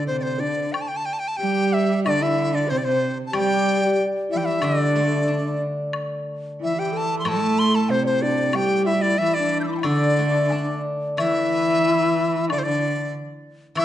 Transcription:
Already playing: guzheng D3
0.07 cello C3, xiao C5, dizi C5
0.20 dizi C5 D5
0.24 xiao C5
0.39 cello D3, xiao D4, dizi D5
0.72 dizi G5, high woodblock
0.81 dizi A5
0.88 dizi G5
0.96 dizi A5
1.05 dizi G5
1.13 dizi A5
1.19 dizi G5
1.28 dizi A5
1.37 cello G3, xiao G4, dizi G5
1.73 dizi E5
2.04 cello D3, xiao D4, dizi D5, high woodblock
2.21 xiao E4, dizi E5
2.53 xiao D4, dizi D5
2.67 cello C3, xiao C5, dizi C5
2.78 xiao C5, dizi D5
2.83 cello C3, dizi C5
3.27 dizi A5
3.32 guzheng G3, cello G3, xiao G4, dizi G5, high woodblock
3.85 xiao G4
4.29 cello E3, xiao E4, dizi E5
4.37 dizi G5
4.42 xiao E4, dizi E5
4.60 guzheng D3, xiao D4, high woodblock
4.65 cello D3, dizi D5
4.96 guzheng A3
5.28 guzheng D4
5.93 high woodblock
6.60 cello E3, xiao E4, dizi E5
6.77 xiao G4, dizi G5
6.92 xiao A4
6.97 dizi A5
7.19 dizi C6
7.25 guzheng A2, cello A3, xiao A4, dizi A5, high woodblock
7.59 dizi C6
7.75 xiao A4, dizi A5
7.89 cello C3, dizi C5, xiao C5
8.03 dizi C5, xiao C5 D5
8.22 xiao D4, dizi D5
8.53 cello G3, xiao G4, dizi G5, high woodblock
8.86 xiao E4, dizi E5
8.94 xiao G4
9.02 xiao E4, dizi D5
9.18 cello E3, xiao E4, dizi E5
9.34 xiao D4, dizi D5
9.61 dizi E6 G6
9.67 xiao E4, dizi D6
9.72 dizi A5 C6
9.77 dizi E5 G5
9.83 guzheng D3, cello D3, xiao D4, dizi D5, high woodblock
10.19 guzheng A3
10.50 guzheng D4, low woodblock
11.17 guzheng E3, cello E3, xiao E4, dizi E5, high woodblock
12.49 cello D3, xiao D4, dizi D5, high woodblock
12.59 dizi C5
12.64 cello D3, xiao D4, dizi D5
13.75 guzheng E3, cello E3, xiao E4, dizi E5, high woodblock

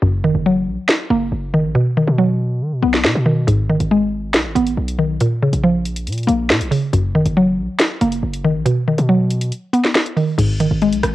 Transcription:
0.02 808-style bass F#1, synth pluck F#2
0.24 808-style bass G#1, synth pluck D#3
0.35 808-style bass F#1
0.46 synth pluck F#3
0.67 808-style bass A#1
0.89 snare
1.10 808-style bass F#1, synth pluck A#3
1.32 808-style bass F#1
1.54 synth pluck D#3
1.64 808-style bass A#1
1.75 synth pluck B2
1.97 synth pluck D#3
2.08 808-style bass B2
2.18 synth pluck F#3
2.61 808-style bass D#3
2.72 808-style bass B2
2.83 808-style bass B1, synth pluck B3
2.94 snare
3.05 808-style bass B2, snare
3.15 808-style bass B2
3.26 synth pluck D#3
3.47 808-style bass G#1, synth pluck G#2, closed hi-hat
3.69 808-style bass F#1, synth pluck D#3
3.80 808-style bass G#1, closed hi-hat
3.91 synth pluck G#3
4.34 808-style bass B1, snare, closed hi-hat
4.45 808-style bass G#1
4.55 808-style bass G#1, synth pluck B3, closed hi-hat
4.67 closed hi-hat
4.77 808-style bass B1
4.88 closed hi-hat
4.99 synth pluck D#3
5.20 synth pluck A#2, closed hi-hat
5.42 synth pluck C#3
5.53 808-style bass A#1, closed hi-hat
5.63 synth pluck F3
5.85 closed hi-hat
5.96 closed hi-hat
6.07 808-style bass A#2, closed hi-hat
6.12 closed hi-hat
6.18 closed hi-hat
6.23 closed hi-hat
6.27 808-style bass A#1, synth pluck A#3, closed hi-hat
6.50 808-style bass A#2, snare
6.61 808-style bass A#1, closed hi-hat
6.71 synth pluck C#3, open hi-hat
6.93 808-style bass F#1, synth pluck F#2, closed hi-hat
7.15 808-style bass G#1, synth pluck D#3
7.26 808-style bass F#1, closed hi-hat
7.37 synth pluck F#3
7.58 808-style bass A#1
7.79 snare, closed hi-hat
8.01 808-style bass F#1, synth pluck A#3, closed hi-hat
8.12 closed hi-hat
8.23 808-style bass F#1
8.34 closed hi-hat
8.45 synth pluck D#3
8.55 808-style bass A#1
8.66 synth pluck B2, closed hi-hat
8.88 synth pluck D#3
8.98 808-style bass B2, closed hi-hat
9.09 synth pluck F#3
9.31 closed hi-hat
9.41 closed hi-hat
9.52 closed hi-hat
9.73 synth pluck B3, closed hi-hat
9.85 snare
9.95 snare
10.06 closed hi-hat
10.17 synth pluck D#3, open hi-hat
10.38 808-style bass G#1, synth pluck G#2, closed hi-hat, crash
10.60 808-style bass F#1, synth pluck D#3, closed hi-hat
10.71 808-style bass G#1
10.82 synth pluck G#3, closed hi-hat
10.92 808-style bass B1, closed hi-hat
11.03 808-style bass G#1, cross-stick, closed hi-hat

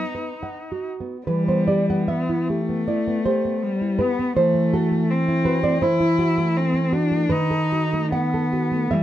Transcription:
Already playing: nylon-string guitar B3, cello D#4
0.15 nylon-string guitar B4
0.43 nylon-string guitar F#5
0.72 nylon-string guitar F#4
1.00 nylon-string guitar B3
1.27 nylon-string guitar E3 B4, cello G3
1.48 nylon-string guitar B3 C5
1.68 nylon-string guitar G4 D5
1.90 nylon-string guitar B3 F#5
2.08 cello B3, nylon-string guitar E5
2.29 nylon-string guitar E4
2.48 cello A3, nylon-string guitar G4
2.69 nylon-string guitar B3
2.88 nylon-string guitar E4 D5
3.07 nylon-string guitar B3
3.26 nylon-string guitar G4 C5
3.45 nylon-string guitar B3
3.63 cello G3
3.81 nylon-string guitar E4
3.99 cello B3, nylon-string guitar G4 B4
4.19 nylon-string guitar B3
4.37 nylon-string guitar E3 C5, cello A3
4.54 nylon-string guitar A3
4.73 nylon-string guitar F#4 A4
4.91 nylon-string guitar A3
5.10 cello C4
5.28 nylon-string guitar E4
5.45 nylon-string guitar F#4 B4
5.63 nylon-string guitar A3 D5
5.82 nylon-string guitar E3 C5, cello E4
6.00 nylon-string guitar E4
6.19 nylon-string guitar F#4
6.38 nylon-string guitar A3
6.56 cello C4
6.74 nylon-string guitar E4
6.93 cello D4, nylon-string guitar F#4
7.11 nylon-string guitar A3
7.29 nylon-string guitar D#3 B4, cello D#4
7.51 nylon-string guitar A4
7.72 nylon-string guitar F#4
7.93 nylon-string guitar A3
8.12 cello B3, nylon-string guitar F#5
8.34 nylon-string guitar A4
8.53 nylon-string guitar F#4
8.71 nylon-string guitar A3
8.91 nylon-string guitar E3 E5, cello G3

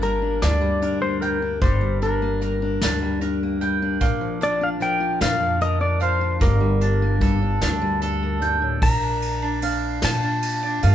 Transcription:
Already playing: upright bass G1, steel-string acoustic guitar G2 A#3 D4, mandolin G3 D4
0.01 steel-string acoustic guitar G3, mandolin A#4, pedal steel guitar A#4, closed hi-hat
0.22 steel-string acoustic guitar D4
0.41 upright bass D2, steel-string acoustic guitar G2, mandolin D4, pedal steel guitar D5, snare, closed hi-hat
0.61 steel-string acoustic guitar G3
0.82 steel-string acoustic guitar D4, mandolin A#4, closed hi-hat
1.02 steel-string acoustic guitar A#3, pedal steel guitar C5
1.21 steel-string acoustic guitar G3, pedal steel guitar A#4, mandolin G5, closed hi-hat
1.42 steel-string acoustic guitar D4
1.62 upright bass G1, steel-string acoustic guitar G2, mandolin G3, pedal steel guitar C5, kick, closed hi-hat
1.81 steel-string acoustic guitar G3
2.02 steel-string acoustic guitar D4, mandolin D4, pedal steel guitar A#4, closed hi-hat
2.22 steel-string acoustic guitar A#3
2.41 steel-string acoustic guitar G3, mandolin A#4, closed hi-hat
2.62 steel-string acoustic guitar D4
2.81 upright bass D2, steel-string acoustic guitar G2, mandolin D4, snare, closed hi-hat
3.02 steel-string acoustic guitar G3
3.21 steel-string acoustic guitar D4, mandolin A#4, closed hi-hat
3.43 steel-string acoustic guitar A#3
3.61 steel-string acoustic guitar G3, mandolin G5, closed hi-hat
3.82 steel-string acoustic guitar D4
4.01 upright bass A#1, steel-string acoustic guitar A#2, mandolin A#3, kick, closed hi-hat
4.21 steel-string acoustic guitar F3
4.41 mandolin D4, steel-string acoustic guitar F4, pedal steel guitar D5, closed hi-hat
4.61 steel-string acoustic guitar D4, pedal steel guitar F5
4.80 steel-string acoustic guitar F3, mandolin A#4, pedal steel guitar G5, closed hi-hat
5.00 steel-string acoustic guitar F4
5.21 upright bass F2, steel-string acoustic guitar A#2, mandolin D4, pedal steel guitar F5, snare, closed hi-hat
5.40 steel-string acoustic guitar F3
5.61 steel-string acoustic guitar F4, mandolin A#4, pedal steel guitar D#5, closed hi-hat
5.80 steel-string acoustic guitar D4, pedal steel guitar D5
6.00 steel-string acoustic guitar F3, pedal steel guitar C5, mandolin F5, closed hi-hat
6.21 steel-string acoustic guitar F4
6.40 upright bass G1, steel-string acoustic guitar G2, mandolin A#3, pedal steel guitar A#4, kick, closed hi-hat
6.60 steel-string acoustic guitar G3
6.81 mandolin D4, steel-string acoustic guitar D4, closed hi-hat
7.02 steel-string acoustic guitar A#3
7.21 steel-string acoustic guitar G3, mandolin A4, kick, closed hi-hat
7.42 steel-string acoustic guitar D4
7.61 upright bass D2, steel-string acoustic guitar G2, mandolin D4, snare, closed hi-hat
7.82 steel-string acoustic guitar G3
8.02 steel-string acoustic guitar D4, mandolin A4, closed hi-hat
8.23 steel-string acoustic guitar A#3
8.42 steel-string acoustic guitar G2, mandolin G5, closed hi-hat
8.62 steel-string acoustic guitar A2
8.82 upright bass A#1, steel-string acoustic guitar A#2 A#4, pedal steel guitar A#5, kick, ride
9.02 mandolin D4
9.22 ride
9.42 mandolin D4
9.62 steel-string acoustic guitar D4, mandolin F5, ride
10.02 upright bass A#2, steel-string acoustic guitar F3 F4, pedal steel guitar A5, snare, ride
10.23 mandolin D4
10.42 ride
10.63 mandolin D4
10.83 upright bass G2, steel-string acoustic guitar A#4, mandolin F5, ride

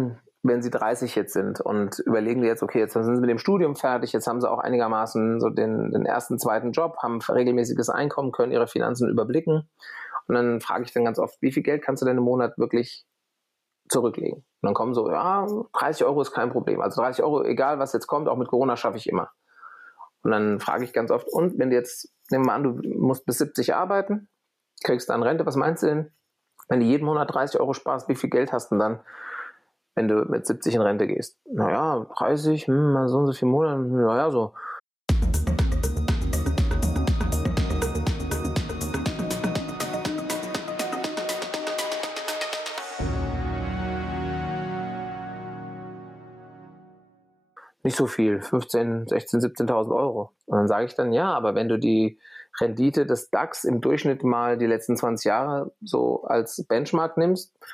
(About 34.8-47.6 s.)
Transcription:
35.09 supersaw synth C#3 F#3 A#3 D#4 F#4, synth arpeggio sound C#4, soft synth lead A#4, synth texture D#6, kick, snare, riser, cabasa
35.22 analog synth bass D#2, synth arpeggio sound A#4, mid tom, cabasa
35.34 analog synth bass D#2, synth arpeggio sound D#5, cross-stick, open hi-hat, cabasa
35.47 analog synth bass D#2, cross-stick, mid tom, cabasa
35.59 synth arpeggio sound A#4, kick, cross-stick, snare, high conga, cabasa
35.72 analog synth bass D#2, synth arpeggio sound A#4, cross-stick, cabasa
35.83 analog synth bass C#2, synth arpeggio sound A#4, soft synth lead A#4, cross-stick, open hi-hat, cabasa
35.97 analog synth bass D#2, synth arpeggio sound A#4, cabasa
36.08 synth arpeggio sound F#5, kick, cross-stick, snare, cabasa
36.21 analog synth bass D#2, high conga, cabasa
36.33 analog synth bass D#2, synth arpeggio sound D#5, cross-stick, open hi-hat, cabasa
36.46 analog synth bass D#2, synth arpeggio sound C#4, cross-stick, cabasa
36.58 soft synth lead C#5, kick, snare, cabasa
36.71 analog synth bass D#2, synth arpeggio sound A#4, cross-stick, cabasa
36.83 analog synth bass D#2, open hi-hat, mid tom, cabasa
36.96 analog synth bass D#2, cross-stick, high conga, cabasa
37.07 synth arpeggio sound C#4, kick, snare, cabasa
37.21 analog synth bass D#2, synth arpeggio sound A#4, cross-stick, mid tom, cabasa
37.32 analog synth bass D#2, soft synth lead A#4, synth arpeggio sound D#5, open hi-hat, cabasa
37.45 analog synth bass D#2, kick, cross-stick, mid tom, cabasa
37.57 synth arpeggio sound A#4, kick, cross-stick, snare, high conga, cabasa
37.70 analog synth bass D#2, synth arpeggio sound A#4, cross-stick, cabasa
37.82 analog synth bass C#2, synth arpeggio sound A#4, cross-stick, open hi-hat, cabasa
37.95 analog synth bass D#2, synth arpeggio sound A#4, cabasa
38.07 synth arpeggio sound F#5, kick, cross-stick, snare, cabasa
38.20 analog synth bass D#2, high conga, cabasa
38.31 analog synth bass D#2, synth arpeggio sound D#5, cross-stick, open hi-hat, cabasa
38.45 analog synth bass D#2, synth arpeggio sound C#4, cabasa
38.56 kick, snare, cabasa
38.69 analog synth bass D#2, synth arpeggio sound A#4, cross-stick, cabasa
38.81 analog synth bass D#2, open hi-hat, cabasa
38.94 analog synth bass D#2, cross-stick, high conga, cabasa
39.06 supersaw synth B2 D#3 D#4, synth arpeggio sound D#4, soft synth lead D#5, kick, snare, cabasa
39.19 analog synth bass B1, synth arpeggio sound D#5, cross-stick, mid tom, cabasa
39.31 analog synth bass B1, synth arpeggio sound B5, snare, open hi-hat, cabasa
39.44 analog synth bass B1, cross-stick, mid tom, cabasa
39.55 synth arpeggio sound D#5, kick, snare, high conga, cabasa
39.69 analog synth bass B1, synth arpeggio sound D#5, cabasa
39.80 analog synth bass F#1, synth arpeggio sound D#5, soft synth lead F#5, cross-stick, snare, open hi-hat, cabasa
39.93 analog synth bass B1, synth arpeggio sound D#5, cabasa
40.05 synth arpeggio sound D#4, soft synth lead D#5, kick, cross-stick, snare, cabasa
40.18 analog synth bass B1, synth arpeggio sound D#5, high conga, cabasa
40.30 analog synth bass B1, synth arpeggio sound B5, cross-stick, snare, open hi-hat, cabasa
40.43 analog synth bass B1, cabasa
40.55 synth arpeggio sound D#5, kick, cross-stick, snare, cabasa
40.68 analog synth bass B1, synth arpeggio sound D#5, cabasa
40.79 analog synth bass B1, synth arpeggio sound D#5, soft synth lead F#5, snare, open hi-hat, mid tom, cabasa
40.92 analog synth bass B1, synth arpeggio sound D#5, cross-stick, high conga, cabasa
41.04 synth arpeggio sound D#4, soft synth lead D#5, kick, snare, cabasa
41.17 analog synth bass B1, synth arpeggio sound D#5, cross-stick, snare, mid tom, cabasa
41.29 analog synth bass B1, synth arpeggio sound B5, snare, open hi-hat, cabasa
41.42 analog synth bass B1, kick, cross-stick, snare, mid tom, cabasa
41.54 synth arpeggio sound D#4, soft synth lead D#5, kick, snare, high conga, cabasa
41.67 analog synth bass B1, synth arpeggio sound D#5, cross-stick, snare, cabasa
41.79 analog synth bass F#1, synth arpeggio sound B5, snare, open hi-hat, cabasa
41.92 analog synth bass B1, snare, cabasa
42.03 synth arpeggio sound D#4, soft synth lead D#5, kick, cross-stick, snare, cabasa
42.16 analog synth bass B1, synth arpeggio sound D#5, snare, high conga, cabasa
42.28 analog synth bass B1, synth arpeggio sound D#4, soft synth lead D#5, cross-stick, snare, open hi-hat, cabasa
42.41 analog synth bass B1, synth arpeggio sound D#5, snare, cabasa
42.53 synth arpeggio sound D#4, soft synth lead D#5, kick, cross-stick, snare, cabasa
42.66 analog synth bass B1, synth arpeggio sound D#5, snare, cabasa
42.78 analog synth bass D#2, supersaw synth A#2 D#3 F#3 C#4 F#4, synth arpeggio sound C#4, soft synth lead F#5, kick, cross-stick, crash, impact
42.91 high conga

